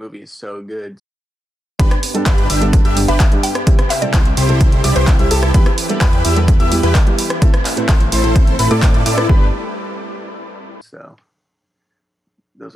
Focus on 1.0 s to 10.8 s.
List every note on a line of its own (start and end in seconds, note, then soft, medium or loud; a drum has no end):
1.79 1.90 G1 loud
1.79 1.89 G2 medium
1.79 1.89 G3 medium
1.79 1.89 B3 medium
1.79 3.65 B3 medium
1.79 1.92 D4 medium
1.79 3.65 D4 medium
1.79 1.89 D4 medium
1.79 1.92 G4 medium
1.79 5.51 G4 medium
1.79 1.89 G4 medium
1.79 1.92 B4 loud
1.79 1.92 B5 loud
1.79 kick loud
1.79 closed hi-hat loud
1.91 cross-stick medium
1.91 closed hi-hat soft
2.03 open hi-hat loud
2.14 2.24 G2 medium
2.14 2.24 G3 medium
2.14 2.24 B3 medium
2.14 2.24 D4 medium
2.14 2.25 A4 loud
2.14 closed hi-hat soft
2.26 2.47 G1 loud
2.26 2.47 D4 loud
2.26 2.47 G4 medium
2.26 2.47 B4 loud
2.26 2.47 B5 loud
2.26 kick loud
2.26 clap loud
2.26 closed hi-hat loud
2.38 closed hi-hat soft
2.50 2.83 G1 medium
2.50 2.63 D4 medium
2.50 2.63 G4 medium
2.50 2.63 E5 medium
2.50 2.63 E6 medium
2.50 open hi-hat loud
2.61 2.94 G2 medium
2.61 2.94 G3 medium
2.61 2.94 B3 medium
2.61 2.94 D4 medium
2.61 2.94 A4 loud
2.61 closed hi-hat soft
2.73 kick loud
2.73 closed hi-hat loud
2.85 3.06 G1 loud
2.85 2.98 D4 medium
2.85 2.98 G4 medium
2.85 2.98 E5 loud
2.85 2.98 E6 loud
2.85 closed hi-hat soft
2.96 3.29 G2 medium
2.96 3.29 G3 medium
2.96 3.29 B3 medium
2.96 3.29 D4 medium
2.96 3.29 G4 medium
2.96 open hi-hat loud
3.08 3.19 G1 loud
3.08 3.21 D4 medium
3.08 3.21 G4 medium
3.08 3.21 B4 loud
3.08 3.16 E5 medium
3.08 3.21 B5 medium
3.08 closed hi-hat soft
3.20 3.28 E5 medium
3.20 kick loud
3.20 clap loud
3.20 closed hi-hat loud
3.31 3.47 G2 medium
3.31 3.47 G3 medium
3.31 3.47 B3 medium
3.31 3.47 D4 medium
3.31 3.48 G4 loud
3.31 closed hi-hat soft
3.43 3.61 G5 medium
3.43 open hi-hat loud
3.55 cross-stick medium
3.55 closed hi-hat soft
3.66 3.76 C3 medium
3.66 5.53 C3 medium
3.66 3.76 G3 medium
3.66 5.53 C4 medium
3.66 3.77 C4 medium
3.66 5.53 E4 medium
3.66 3.77 E4 medium
3.66 3.77 G4 loud
3.66 kick loud
3.66 closed hi-hat medium
3.79 cross-stick medium
3.79 closed hi-hat soft
3.90 4.00 E5 loud
3.90 clap soft
3.90 open hi-hat loud
4.02 4.11 C3 medium
4.02 4.12 G3 medium
4.02 4.12 C4 medium
4.02 4.12 E4 medium
4.02 4.12 A4 loud
4.02 4.19 D5 loud
4.02 closed hi-hat soft
4.14 4.35 C2 loud
4.14 4.27 E4 medium
4.14 4.27 G4 medium
4.14 4.27 C5 medium
4.14 4.27 C6 loud
4.14 kick loud
4.14 clap loud
4.14 closed hi-hat medium
4.25 closed hi-hat soft
4.37 4.82 C2 medium
4.37 4.81 E4 medium
4.37 4.81 G4 medium
4.37 4.81 C5 medium
4.37 4.81 C6 medium
4.37 open hi-hat loud
4.48 4.81 C3 medium
4.48 4.81 G3 medium
4.48 4.81 C4 medium
4.48 4.81 E4 medium
4.48 4.82 A4 loud
4.48 closed hi-hat soft
4.61 kick loud
4.61 closed hi-hat loud
4.72 closed hi-hat soft
4.84 4.94 C2 loud
4.84 5.16 C3 medium
4.84 5.16 G3 medium
4.84 5.16 C4 medium
4.84 4.94 E4 medium
4.84 5.17 E4 medium
4.84 4.94 G4 medium
4.84 5.17 G4 loud
4.84 4.94 D5 medium
4.84 4.94 D6 medium
4.84 open hi-hat loud
4.96 5.17 C2 loud
4.96 5.16 E4 loud
4.96 5.16 G4 medium
4.96 5.29 B4 medium
4.96 5.16 C5 loud
4.96 5.16 C6 loud
4.96 closed hi-hat soft
5.07 kick loud
5.07 clap loud
5.07 closed hi-hat medium
5.19 5.29 C2 loud
5.19 5.34 C3 medium
5.19 5.35 G3 medium
5.19 5.35 C4 medium
5.19 5.28 E4 medium
5.19 5.35 E4 medium
5.19 5.28 G4 medium
5.19 5.35 G4 loud
5.19 5.28 E5 loud
5.19 5.28 E6 loud
5.19 closed hi-hat soft
5.31 5.52 C2 loud
5.31 5.51 E4 medium
5.31 5.51 G4 medium
5.31 5.59 A4 medium
5.31 5.51 A4 medium
5.31 5.51 A5 medium
5.31 open hi-hat loud
5.43 cross-stick medium
5.43 closed hi-hat soft
5.54 5.65 E2 loud
5.54 7.40 E3 medium
5.54 5.64 G3 medium
5.54 5.64 B3 medium
5.54 9.26 E4 medium
5.54 5.67 E4 medium
5.54 5.64 E4 medium
5.54 7.40 G4 medium
5.54 5.67 G4 medium
5.54 5.64 G4 loud
5.54 7.40 B4 medium
5.54 5.67 B4 loud
5.54 5.67 B5 loud
5.54 kick loud
5.54 closed hi-hat medium
5.66 cross-stick medium
5.66 closed hi-hat soft
5.78 open hi-hat loud
5.89 5.99 G3 medium
5.89 5.99 B3 medium
5.89 5.99 E4 medium
5.89 6.00 A4 medium
5.89 closed hi-hat soft
6.01 6.22 E2 loud
6.01 6.22 E4 loud
6.01 6.22 G4 medium
6.01 6.22 B4 loud
6.01 6.22 B5 loud
6.01 kick loud
6.01 clap loud
6.01 closed hi-hat medium
6.13 closed hi-hat soft
6.25 6.58 E2 medium
6.25 6.38 E4 medium
6.25 6.38 G4 medium
6.25 6.38 E5 medium
6.25 6.38 E6 medium
6.25 open hi-hat loud
6.36 6.69 G3 medium
6.36 6.69 B3 medium
6.36 6.69 E4 medium
6.36 6.69 A4 loud
6.36 closed hi-hat soft
6.48 kick loud
6.48 closed hi-hat medium
6.60 6.81 E2 loud
6.60 6.73 E4 medium
6.60 6.73 G4 medium
6.60 6.73 E5 loud
6.60 6.73 E6 loud
6.60 closed hi-hat soft
6.71 7.04 G3 medium
6.71 7.04 B3 medium
6.71 7.04 E4 medium
6.71 7.04 G4 medium
6.71 open hi-hat loud
6.83 6.94 E2 loud
6.83 6.96 E4 medium
6.83 6.96 G4 medium
6.83 6.96 B4 loud
6.83 6.96 B5 medium
6.83 closed hi-hat soft
6.95 kick loud
6.95 clap loud
6.95 closed hi-hat medium
7.06 7.22 G3 medium
7.06 7.22 B3 medium
7.06 7.22 E4 medium
7.06 7.23 G4 loud
7.06 closed hi-hat soft
7.19 open hi-hat loud
7.30 cross-stick medium
7.30 closed hi-hat soft
7.41 7.51 A2 medium
7.41 7.51 A3 medium
7.41 9.28 A3 medium
7.41 9.28 C4 medium
7.41 7.52 C4 medium
7.41 7.52 E4 medium
7.41 7.52 A4 loud
7.41 kick loud
7.41 closed hi-hat medium
7.54 cross-stick medium
7.54 closed hi-hat soft
7.65 clap soft
7.65 open hi-hat loud
7.77 7.86 A2 medium
7.77 7.87 A3 medium
7.77 7.87 C4 medium
7.77 7.87 E4 medium
7.77 7.87 B4 loud
7.77 closed hi-hat soft
7.89 8.10 A1 loud
7.89 8.02 E4 medium
7.89 8.02 A4 medium
7.89 8.02 C5 medium
7.89 8.02 C6 medium
7.89 kick loud
7.89 clap loud
7.89 closed hi-hat medium
8.01 closed hi-hat soft
8.12 8.57 A1 loud
8.12 8.56 E4 medium
8.12 8.56 A4 medium
8.12 8.56 C5 medium
8.12 8.56 C6 medium
8.12 open hi-hat loud
8.23 8.56 A2 medium
8.23 8.56 A3 medium
8.23 8.56 C4 medium
8.23 8.56 E4 medium
8.23 closed hi-hat soft
8.36 kick loud
8.36 closed hi-hat medium
8.47 closed hi-hat soft
8.59 8.69 A1 loud
8.59 8.68 E4 medium
8.59 8.68 A4 medium
8.59 8.68 B4 loud
8.59 8.68 B5 loud
8.59 open hi-hat loud
8.70 8.81 A2 medium
8.70 9.04 A2 loud
8.70 8.81 A3 medium
8.70 8.81 C4 medium
8.70 9.03 E4 loud
8.70 8.81 E4 medium
8.70 9.03 A4 medium
8.70 8.81 A4 loud
8.70 9.03 D5 loud
8.70 9.03 D6 loud
8.70 closed hi-hat soft
8.82 9.15 A2 medium
8.82 9.15 A3 medium
8.82 9.15 C4 medium
8.82 9.15 E4 medium
8.82 kick loud
8.82 clap loud
8.82 closed hi-hat medium
8.94 closed hi-hat soft
9.06 9.27 A2 loud
9.06 9.27 E4 medium
9.06 9.27 A4 medium
9.06 9.27 D5 medium
9.06 9.27 D6 medium
9.06 open hi-hat loud
9.17 9.27 A3 medium
9.17 9.27 C4 medium
9.17 9.28 E4 medium
9.17 9.28 B4 loud
9.17 cross-stick medium
9.17 closed hi-hat soft
9.28 9.51 G1 loud
9.28 9.46 G3 medium
9.28 9.51 G3 medium
9.28 9.47 B3 medium
9.28 9.47 D4 medium
9.28 9.47 G4 medium
9.28 9.51 G4 medium
9.28 9.48 G4 loud
9.28 9.51 B4 medium
9.28 9.47 B4 medium
9.28 9.51 D5 medium
9.28 9.47 B5 medium
9.28 kick loud